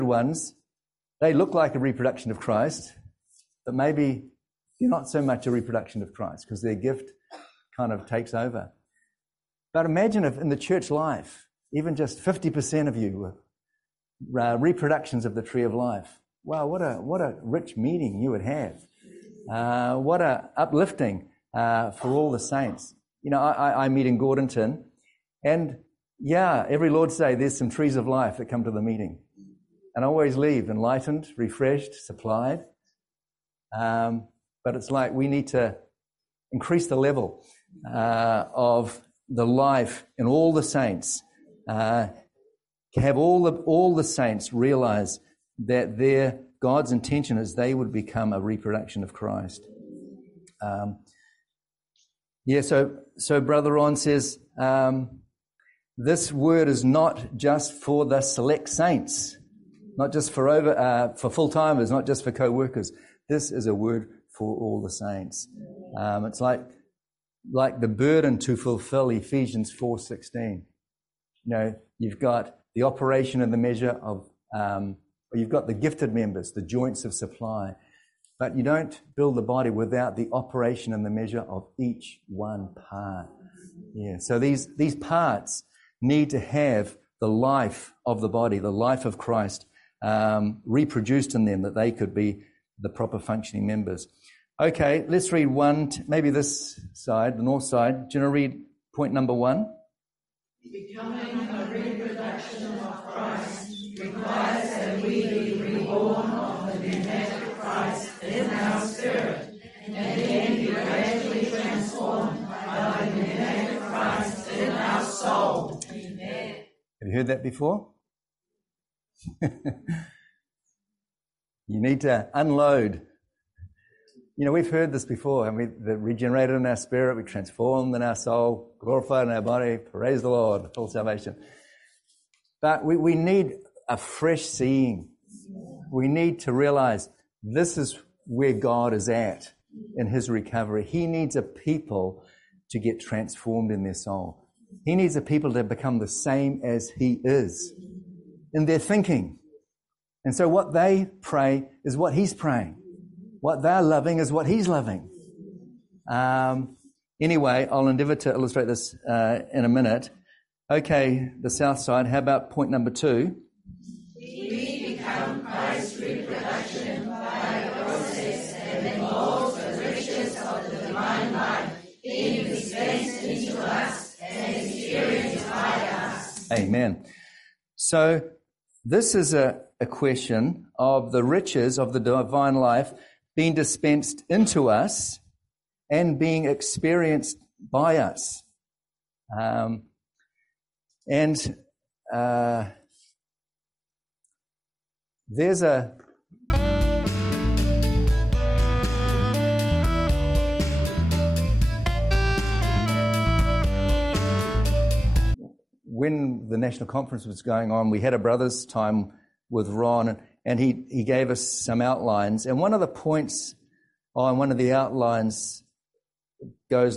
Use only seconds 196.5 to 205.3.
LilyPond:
<<
  \new Staff \with { instrumentName = "Tenor saxophone" } { \time 7/8 \key a \minor \tempo 4 = 119 d'4 a4 r4. | b2 d'4 e'8 | d'4. r2 | f'8 g'4 f'8 e'4. |
d'4 a4 r4. | }
  \new Staff \with { instrumentName = "Twelve-string acoustic guitar" } { \time 7/8 \key a \minor d'8 d'8 e'8 e'8 d'8 a'8 e'8 | d'8 e'8 g'8 e'8 d'8 e'8 d'8 | b8 c'8 d'8 e'8 d'8 c'8 e'8 | d'8 e'8 f'8 e'8 d'8 e'8 d'8 |
b8 c'8 d'8 e'8 d'8 c'8 e'8 | }
  \new Staff \with { instrumentName = "Tine electric piano" } { \time 7/8 \key a \minor <f a e'>4. <f a d'>4. r8 | r2. r8 | r2. r8 | r2. r8 |
r2. r8 | }
  \new Staff \with { instrumentName = "Fretless electric bass" } { \clef bass \time 7/8 \key a \minor g,8 r8 g,8 r16 a,,4 a,,8. | a,,4 a,,8. a,4 e,8. | d,8 r8 d,8 r16 e,4 a,,8. | a,,4 a,,8. a,4 a,,8. |
g,8 r8 g,8 r16 a,,4 a,,8. | }
  \new DrumStaff \with { instrumentName = "Drums" } \drummode { \time 7/8 <hh bd>8 <hh bd>8 <hh sn>8 hh8 <hh sn>8 hh8 <hh bd>8 | <cymc bd>8 <hh bd sn>8 <hh sn>8 hh8 hh8 hh8 <hh bd>8 | <hh bd>8 <hh bd>8 <hh sn>8 hh8 <hh sn>8 hh8 <hh bd>8 | <hh bd>8 <hh bd sn>8 <hh sn>8 hh8 hh8 hh8 <hh bd>8 |
<hh bd>8 <hh bd>8 <hh sn>8 hh8 hh8 hh8 <hh bd>8 | }
>>